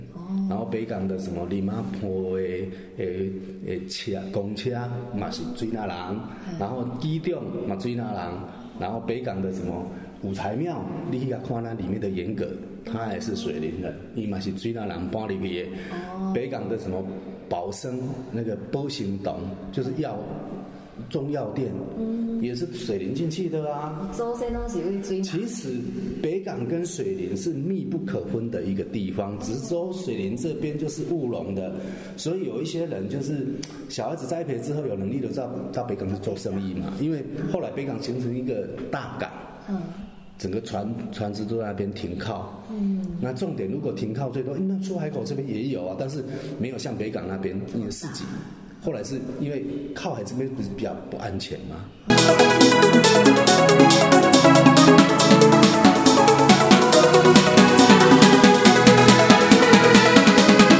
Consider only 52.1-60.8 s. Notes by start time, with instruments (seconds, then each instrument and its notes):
Already playing: analog synth pad B2 E3 G#3 E4, riser
52.18 analog synth bass E2, supersaw synth B4, synth arpeggio sound B5, open hi-hat, shaker
52.28 analog synth bass E2, supersaw synth B4, synth arpeggio sound E5, closed hi-hat, shaker
52.39 synth arpeggio sound B3, supersaw synth G#4 G#5, closed hi-hat, shaker
52.50 analog synth bass E2, supersaw synth B4, closed hi-hat, shaker
52.61 analog synth bass B1, synth arpeggio sound B3, supersaw synth B4, open hi-hat, high conga, shaker
52.71 analog synth bass E2, supersaw synth B4 B5, synth arpeggio sound B4, closed hi-hat, shaker
52.82 synth arpeggio sound G#4, supersaw synth B4, closed hi-hat, shaker
52.93 analog synth bass E2, synth arpeggio sound B3, supersaw synth B4, closed hi-hat, shaker
53.04 analog synth bass E2, supersaw synth A4 A5, synth arpeggio sound B5, open hi-hat, shaker
53.15 analog synth bass E2, supersaw synth B4, synth arpeggio sound E5, closed hi-hat, shaker
53.25 analog synth pad C#3 G#3 E4, synth arpeggio sound C#4, supersaw synth G#4 G#5, closed hi-hat, shaker
53.36 analog synth bass C#2, supersaw synth C#5, closed hi-hat, shaker
53.47 analog synth bass C#2, synth arpeggio sound C#4, supersaw synth F#4 F#5, open hi-hat, shaker
53.58 analog synth bass C#2, supersaw synth C#5, synth arpeggio sound C#5, closed hi-hat, shaker
53.69 synth arpeggio sound G#4, supersaw synth C#5, closed hi-hat, shaker
53.79 analog synth bass C#2, synth arpeggio sound C#4, supersaw synth G#4 G#5, closed hi-hat, shaker
53.90 analog synth bass C#2, supersaw synth C#5, synth arpeggio sound C#6, open hi-hat, shaker
54.01 analog synth bass C#2, supersaw synth C#5, synth arpeggio sound E5, closed hi-hat, shaker
54.12 synth arpeggio sound C#4, supersaw synth F#4 F#5, closed hi-hat, shaker
54.22 analog synth bass C#2, supersaw synth C#5, closed hi-hat, shaker
54.33 analog synth bass B1, synth arpeggio sound E4, supersaw synth C#5, open hi-hat, high conga, shaker
54.44 analog synth bass C#2, synth arpeggio sound C#4, supersaw synth E4 E5, closed hi-hat, shaker
54.55 synth arpeggio sound E4, supersaw synth C#5, closed hi-hat, shaker
54.66 analog synth bass C#2, supersaw synth C#5, synth arpeggio sound G#5, closed hi-hat, high conga, shaker
54.77 analog synth bass C#2, synth arpeggio sound C#4, supersaw synth D#4 D#5, open hi-hat, shaker
54.87 analog synth bass C#2, synth arpeggio sound G#4, supersaw synth C#5, closed hi-hat, high conga, shaker
54.98 analog synth pad C#3 A3, synth arpeggio sound C#4, supersaw synth E4 E5, snare, closed hi-hat, shaker
55.09 analog synth bass A1, supersaw synth A4, closed hi-hat, shaker
55.19 analog synth bass A1, synth arpeggio sound C#4, supersaw synth E4 E5, open hi-hat, shaker
55.31 analog synth bass A1, supersaw synth A4, synth arpeggio sound C#5, snare, closed hi-hat, shaker
55.41 synth arpeggio sound A4, supersaw synth A4, closed hi-hat, shaker
55.52 analog synth bass A1, synth arpeggio sound C#4, supersaw synth E4 E5, closed hi-hat, shaker
55.63 analog synth bass A1, supersaw synth A4, synth arpeggio sound C#6, snare, open hi-hat, shaker
55.74 analog synth bass A1, supersaw synth A4, synth arpeggio sound E5, closed hi-hat, shaker
55.84 synth arpeggio sound C#4, supersaw synth F#4 F#5, snare, closed hi-hat, shaker
55.95 analog synth bass A1, supersaw synth A4, closed hi-hat, shaker
56.06 analog synth bass E1, synth arpeggio sound C#4, supersaw synth A4, open hi-hat, high conga, shaker
56.17 analog synth bass A1, supersaw synth G#4 G#5, synth arpeggio sound C#5, closed hi-hat, shaker
56.28 synth arpeggio sound A4, supersaw synth A4, closed hi-hat, shaker
56.38 analog synth bass A1, synth arpeggio sound C#4, supersaw synth A4, closed hi-hat, shaker
56.49 analog synth bass A1, supersaw synth F#4 F#5, synth arpeggio sound C#6, snare, open hi-hat, shaker
56.60 analog synth bass A1, supersaw synth A4, synth arpeggio sound E5, closed hi-hat, shaker
56.71 analog synth pad D#3 F#3 B3 F#4, synth arpeggio sound B3, supersaw synth F#4 F#5, snare, closed hi-hat, shaker
56.82 analog synth bass B1, supersaw synth B4, closed hi-hat, shaker
56.92 analog synth bass B1, synth arpeggio sound B3, supersaw synth D#4 D#5, open hi-hat, shaker
57.03 analog synth bass B1, synth arpeggio sound B4, supersaw synth B4, closed hi-hat, shaker
57.13 synth arpeggio sound F#4, supersaw synth B4, closed hi-hat, shaker
57.24 analog synth bass B1, synth arpeggio sound B3, supersaw synth F#4 F#5, closed hi-hat, shaker
57.36 analog synth bass B1, supersaw synth B4, synth arpeggio sound B5, snare, open hi-hat, shaker
57.46 analog synth bass B1, supersaw synth B4, synth arpeggio sound D#5, closed hi-hat, shaker
57.57 synth arpeggio sound B3, supersaw synth G#4 G#5, snare, closed hi-hat, shaker
57.68 analog synth bass B1, supersaw synth B4, closed hi-hat, shaker
57.78 analog synth bass A1, synth arpeggio sound B3, supersaw synth B4, open hi-hat, high conga, shaker
57.90 analog synth bass B1, supersaw synth A4 A5, synth arpeggio sound B4, snare, closed hi-hat, shaker
58.00 synth arpeggio sound F#4, supersaw synth B4, closed hi-hat, shaker
58.11 analog synth bass B1, synth arpeggio sound B3, supersaw synth B4, closed hi-hat, high conga, shaker
58.22 analog synth bass B1, supersaw synth G#4 G#5, synth arpeggio sound B5, snare, open hi-hat, shaker
58.32 analog synth bass B1, supersaw synth B4, synth arpeggio sound D#5, closed hi-hat, high conga, shaker
58.43 analog synth pad B2 E3 G#3 E4, synth arpeggio sound B3, supersaw synth G#4 G#5, snare, closed hi-hat, shaker
58.54 analog synth bass E2, supersaw synth B4, closed hi-hat, shaker
58.65 analog synth bass E2, synth arpeggio sound B3, supersaw synth F#4 F#5, snare, open hi-hat, shaker
58.76 analog synth bass E2, synth arpeggio sound B4, supersaw synth B4, closed hi-hat, shaker
58.87 synth arpeggio sound G#4, supersaw synth B4, snare, closed hi-hat, shaker
58.97 analog synth bass E2, synth arpeggio sound B3, supersaw synth G#4 G#5, closed hi-hat, shaker
59.08 analog synth bass E2, supersaw synth B4, synth arpeggio sound B5, snare, open hi-hat, shaker
59.19 analog synth bass E2, supersaw synth B4, synth arpeggio sound E5, closed hi-hat, shaker
59.30 synth arpeggio sound B3, supersaw synth G#4 G#5, snare, closed hi-hat, shaker
59.41 analog synth bass E2, supersaw synth B4, closed hi-hat, shaker
59.51 analog synth bass B1, synth arpeggio sound B3, supersaw synth B4, snare, open hi-hat, high conga, shaker
59.62 analog synth bass E2, supersaw synth B4 B5, synth arpeggio sound B4, closed hi-hat, shaker
59.73 synth arpeggio sound G#4, supersaw synth B4, snare, closed hi-hat, shaker
59.84 analog synth bass E2, synth arpeggio sound B3, supersaw synth B4, closed hi-hat, shaker
59.94 analog synth bass E2, supersaw synth A4 A5, synth arpeggio sound B5, snare, open hi-hat, shaker
60.05 analog synth bass E2, supersaw synth B4, synth arpeggio sound E5, closed hi-hat, shaker
60.16 analog synth pad C#3, synth arpeggio sound C#4, supersaw synth E4 E5, snare, closed hi-hat, shaker
60.27 analog synth bass C#2, supersaw synth G#4, snare, closed hi-hat, shaker
60.38 analog synth bass C#2, synth arpeggio sound C#4, supersaw synth D#4 D#5, snare, open hi-hat, shaker
60.49 analog synth bass C#2, supersaw synth G#4, synth arpeggio sound C#5, snare, shaker
60.59 synth arpeggio sound G#4, supersaw synth G#4, snare, closed hi-hat, shaker
60.70 analog synth bass C#2, synth arpeggio sound C#4, supersaw synth E4 E5, snare, closed hi-hat, shaker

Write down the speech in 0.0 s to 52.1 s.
哦。然后北港的什么李马坡的诶诶车公车嘛是水那人，然后机场嘛水那人，然后北港的什么五台庙，你去看那里面的严格。他也是水林人，伊嘛是水那人搬里边的。北港的什么宝生那个波行洞，就是药中药店，也是水林进去的啊。会追。其实北港跟水林是密不可分的一个地方，只是说水林这边就是务农的，所以有一些人就是小孩子栽培之后有能力的到到北港去做生意嘛。因为后来北港形成一个大港。嗯。整个船船只都在那边停靠。嗯，那重点如果停靠最多，那出海口这边也有啊，但是没有像北港那边那个市集。后来是因为靠海这边不是比较不安全嘛，